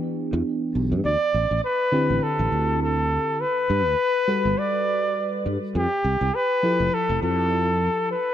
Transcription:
Already playing: E3 B3 D4 G4
0.33 E2
0.75 B1
0.92 G2
1.05 D2 D5
1.34 A1
1.51 A1
1.64 B4
1.92 D3 C4 E4 G4
2.10 A1
2.23 A4
2.39 A1
2.52 D2
2.82 A4
3.41 B4
3.70 G2
3.86 D2
4.28 G3 F#4 A4 B4
4.45 G1
4.58 D5
5.46 G2
5.75 F2 G4
6.04 C2
6.21 C2
6.35 B4
6.63 F3 E4 G4 A4
6.80 F1
6.94 A4
7.09 F1
7.22 F2 A4
8.11 B4

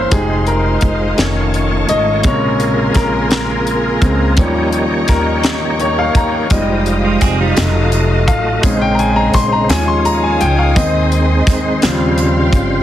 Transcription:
Already playing: E3 A#3 C#4 E4 C5 E5 F5 C6
0.11 F1 G3 G#3 D#4 F4 G4 G#4 C5 D#5 F5, kick, closed hi-hat
0.20 G#3
0.47 A#4, closed hi-hat
0.81 F1, kick, closed hi-hat
1.18 F1 D#3 A3 C#4 D#4 F4 C#5 A5 C#6, snare, closed hi-hat
1.54 closed hi-hat
1.89 G#1 D#5, closed hi-hat
2.23 A#1 C3 C#3 G#3 A#3 F4 G#4 A#4 C#5 G#5 A#5 C6, kick, closed hi-hat
2.60 closed hi-hat
2.94 A#1 A#4, kick, snare, closed hi-hat
3.31 A#4, snare, closed hi-hat
3.67 closed hi-hat
4.02 C#2 C#3 G#3 C4, kick, closed hi-hat
4.37 D#2 F3 G3 A#3 C#4 D#4 G4 C#5 D#5 G5 C#6, kick, closed hi-hat
4.73 closed hi-hat
5.08 D#2 A#4, kick, snare, closed hi-hat
5.44 snare, closed hi-hat
5.80 C#5, closed hi-hat
5.99 F5
6.15 D#2 A#5, kick, closed hi-hat
6.50 F1 F3 G3 G#3 D#4 F4 G4 D#5 F5 D#6, kick, closed hi-hat, tambourine
6.86 closed hi-hat
7.04 G#3 F4
7.21 F1 C4 G#4, kick, snare, closed hi-hat, tambourine
7.41 G3 D#4
7.57 F1 F#3 A3 D#4 F4 F#4 D#5 A5, snare, closed hi-hat, tambourine
7.92 closed hi-hat, tambourine
8.28 A1 F5, kick, closed hi-hat
8.63 A#1 C#3 G#3 C4 C#4 D#4 C5 D#5 G#5 C6, kick, closed hi-hat, tambourine
8.82 G5
8.95 A#5
8.99 G#5, closed hi-hat
9.16 A#5
9.34 A#1 C6, kick, snare, closed hi-hat, tambourine
9.53 A#5
9.69 D#2 F3 G3 G#3 C#4 D#4 F4 C#5 F5 G#5 D#6, snare, closed hi-hat, tambourine
9.77 G#3
9.88 C6
10.05 A#5, closed hi-hat, tambourine
10.24 G#5
10.41 C#2 G5, closed hi-hat
10.59 F5
10.75 D#2 D#3 G#3 C4 D#4 C5 D#5 C6, kick, closed hi-hat, tambourine
11.12 closed hi-hat
11.47 D#2, kick, snare, closed hi-hat, tambourine
11.82 D#2 C#3 F3 F#3 G3 C4 F4 C5 F5 G5, snare, closed hi-hat, tambourine
11.90 G3
12.18 closed hi-hat, tambourine
12.53 G1, kick, closed hi-hat

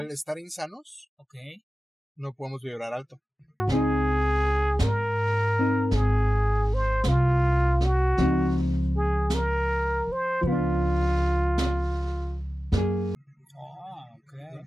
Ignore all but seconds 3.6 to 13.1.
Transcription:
Already playing: C#4 D#4
3.67 C#2 G#4, brush sweep, snare
3.72 C4 D#4
4.79 G#2 A#4, brush sweep, snare, hi-hat pedal
5.59 C4 D#4
5.91 G#1 G#4, brush sweep, snare
6.74 C5
7.04 C2, brush sweep, snare, hi-hat pedal
7.08 F4
7.80 snare
7.85 F#4
8.17 C#2 F3 C4, brush sweep, snare
8.23 D#4
8.97 G#4
9.30 brush sweep, snare, hi-hat pedal
9.34 A#4
10.07 muted upright bass stroke
10.12 C5
10.41 C#2 F3, brush sweep
10.47 B3 F4
10.52 D4
11.58 brush sweep, snare, hi-hat pedal
12.72 F#2 A#3, brush sweep, snare
12.77 G#4

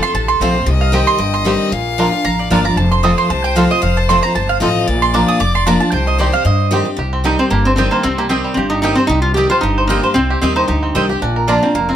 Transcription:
Already playing: F2 A4
0.02 C4 F4 C6
0.14 A1 C3 A5
0.28 C6
0.40 A#1 F3 A3 C4 F4 A4 C5
0.54 C4 F4
0.66 C2 C3 D#5
0.81 F5
0.92 D#3 G3 C4 G4 G5
1.07 C6
1.18 G1 G2 G5
1.34 C6
1.45 D#3 G3 C4 G4
1.72 A#1 A#2 F5
1.98 F3 A#3 D4 F4 A#4
2.12 D4 F4
2.24 A1 F2 A#5
2.39 D5
2.50 G1 F3 A#3 D4 F4 A#4 D5 F5
2.64 D4 F4 A#5
2.76 F1 F2 C5 A5
2.92 C6
3.03 F3 A3 C4 F4 A4 D#6
3.18 C6
3.30 C2 C3 A5
3.44 G5
3.56 F3 A3 C4 F4 A4 F5
3.70 C4 F4 D#5
3.82 F1 F2 F5
3.97 A5
4.09 F3 A3 C4 F4 A4 C6
4.23 C4 F4 A#5
4.35 G1 C3 A5
4.49 F5
4.60 A1 F3 A3 C4 F4 A4 D#5
4.87 A#1 A#2 D5
5.02 C6
5.14 F3 A#3 D4 F4 A#4 D6
5.28 D#6
5.40 F1 F2 D6
5.55 C6
5.67 F3 A#3 D4 F4 A#4 A#5
5.80 D4 F4 A5
5.92 C2 C3 C5 G5
6.07 D#5
6.18 D#3 G3 C4 G4 D5
6.32 C4 G4 F5
6.45 G2 D#5
6.71 D#3 G3 C4 G4
6.85 C4 G4
6.97 C2 C3 G4
7.13 C4
7.24 D#3 G3 C4 D#4 G4 D#5 G5
7.39 C4 C5
7.50 G1 G2 A#3 G4
7.65 C4 C5
7.76 D#3 G3 C4 G4 D#5 G5
7.91 A#3 C5
8.03 C2 C3 C4
8.18 A#3 G4
8.29 D#3 G3 C4 G4 D#5 G5
8.44 G3
8.54 G1 G2 C4 G4
8.70 D#4 G4
8.82 D#3 G3 C4 D#4 G4 D#5 G5
8.95 C4 G4 C5
8.99 C4
9.07 C2 C3 D#4 G4
9.22 F4
9.34 D#3 G3 C4 G4 D#5 G5
9.50 C4 F4 G4 C5
9.61 G1 G2 D#4 G4
9.78 C5
9.87 D#3 G3 A#3 C4 G4 D#5 G5
10.03 C4 G4 C5
10.14 C2 C3 C4
10.30 G4
10.41 D#2 D#3 G3 C4 G4 D#5 G5
10.56 D#4 C5
10.68 D2 G2 D#4 G4
10.83 C4
10.95 C2 D#3 G3 C4 G4 C5 D#5 G5
11.09 C4 G4
11.22 A#1 A#2 D4
11.36 A#4
11.48 F3 A#3 D4 F4 D5 A#5
11.63 A#3 C4 D4 F4
11.75 F1 F2 A#3 A#4
11.89 C4 F4

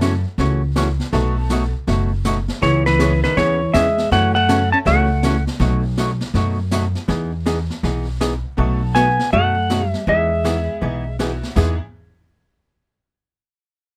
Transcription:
Already playing: F#2 A3 C#4 E4 F#4 A4
0.01 C#3 E3 A3 C#4 F#4, snare, hi-hat pedal
0.38 C#2 C#3 E3 A3 C#4 F#4, brush sweep, snare
0.76 C#3 E3 A3 C#4 F#4, snare, hi-hat pedal
1.00 snare
1.12 B1 B2 F#3 A3 B3 D#4 F#4 A4, brush sweep, snare
1.50 B2 F#3 A3 D#4 F#4, snare, hi-hat pedal
1.87 F#1 B2 F#3 A3 D#4 F#4, brush sweep, snare
2.25 B2 F#3 A3 D#4 F#4, snare, hi-hat pedal
2.48 snare
2.62 C#2 C#3 E3 B3 C#4 G#4 C#5, brush sweep, snare
2.86 E3 B4, snare
2.99 C#3 E3 G#3 B3 C#4 E4 G#4, snare, hi-hat pedal
3.23 D#3 B4, snare
3.37 D#2 C#3 E3 B3 C#4 G#4 C#5, brush sweep, snare
3.74 E2 C#3 E3 G#3 B3 C#4 G#4 E5, snare, hi-hat pedal
3.98 snare
4.11 F#2 C#3 E3 A3 C#4 F#4 F#5, brush sweep, snare
4.35 A3 F#5
4.48 C#3 E3 A3 C#4 E4 F#4 A4, snare, hi-hat pedal
4.72 C#4 A5
4.85 C#2 C#3 E3 A3 C#4 F#4 F#5, brush sweep, snare
5.23 C#3 E3 A3 C#4 F#4, snare, hi-hat pedal
5.47 snare
5.60 B1 B2 F#3 A3 D#4 F#4, brush sweep, snare
5.98 B2 F#3 A3 D#4 F#4, snare, hi-hat pedal
6.21 snare
6.34 F#2 B2 F#3 A3 D#4 F#4, brush sweep, snare
6.71 B2 F#3 A3 D#4 F#4, snare, hi-hat pedal
6.95 snare
7.08 E2 E3 B3 D#4 G#4, brush sweep, snare
7.46 E3 B3 D#4 G#4, snare, hi-hat pedal
7.70 snare
7.83 B1 E3 B3 D#4 G#4, brush sweep, snare
8.21 E3 B3 D#4 G#4, snare, hi-hat pedal
8.57 B1 B2 F#3 A3 B3 D#4 F#4 A4, brush sweep
8.95 B2 F#3 A3 B3 D#4 F#4 G#5, snare, hi-hat pedal
9.19 snare
9.33 F#2 B2 F#3 A3 D#4 F#4 F#5, brush sweep
9.70 B2 F#3 A3 D#4 F#4, snare, hi-hat pedal
9.85 G3 E5
9.94 snare
10.07 E2 E3 G#3 B3 D#4 G#4 E5, brush sweep
10.44 E3 B3 D#4 E4 G#4, snare, hi-hat pedal
10.81 B1 E3 B3 D#4 G#4, brush sweep
11.19 E3 B3 D#4 E4 F#4 G#4, snare, hi-hat pedal
11.43 snare
11.56 E2 E3 B3 D#4 E4 G#4, kick, snare, crash

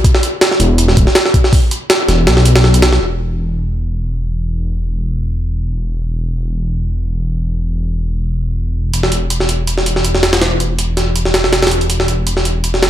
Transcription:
0.04 kick, closed hi-hat
0.15 snare
0.23 closed hi-hat
0.41 snare, closed hi-hat
0.51 snare
0.60 E1, closed hi-hat
0.78 closed hi-hat
0.88 snare
0.97 D1, kick, closed hi-hat
1.07 snare
1.15 snare, closed hi-hat
1.26 snare
1.34 kick, closed hi-hat
1.44 snare
1.53 kick, open hi-hat
1.71 closed hi-hat
1.90 snare, closed hi-hat
2.08 E1, snare, closed hi-hat
2.27 B1, snare, closed hi-hat
2.37 snare
2.45 closed hi-hat
2.56 snare, closed hi-hat
2.64 snare
2.74 closed hi-hat
2.82 snare, closed hi-hat
2.93 snare
3.01 E1
8.93 E1, closed hi-hat
9.03 snare
9.12 closed hi-hat
9.30 closed hi-hat
9.40 snare
9.49 closed hi-hat
9.67 closed hi-hat
9.78 snare
9.86 closed hi-hat
9.96 snare
10.04 closed hi-hat
10.15 snare
10.23 snare, closed hi-hat
10.33 snare, closed hi-hat
10.42 snare, closed hi-hat
10.60 closed hi-hat
10.79 closed hi-hat
10.97 snare, closed hi-hat
11.16 closed hi-hat
11.25 snare
11.34 snare, closed hi-hat
11.44 snare
11.53 snare, closed hi-hat
11.63 snare, closed hi-hat
11.67 snare, closed hi-hat
11.71 closed hi-hat
11.81 closed hi-hat
11.90 closed hi-hat
12.00 snare
12.08 closed hi-hat
12.27 closed hi-hat
12.37 snare
12.45 closed hi-hat
12.64 closed hi-hat
12.74 snare
12.83 snare, closed hi-hat

